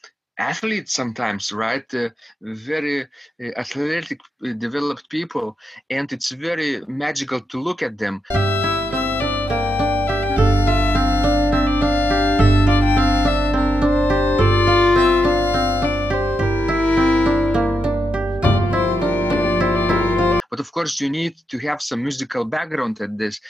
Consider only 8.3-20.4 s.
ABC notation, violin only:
X:1
M:7/8
L:1/16
Q:1/4=104
K:Gdor
V:1 name="Violin"
e4 e2 d2 g4 e g | f2 e2 f4 e d f4 | e2 d g f2 e2 B2 c4 | d4 e2 f4 d2 c2 |
B8- B2 z4 | d2 c2 B2 d2 c d B2 c d |]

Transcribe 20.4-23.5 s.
But of course, you need to have some musical background at this.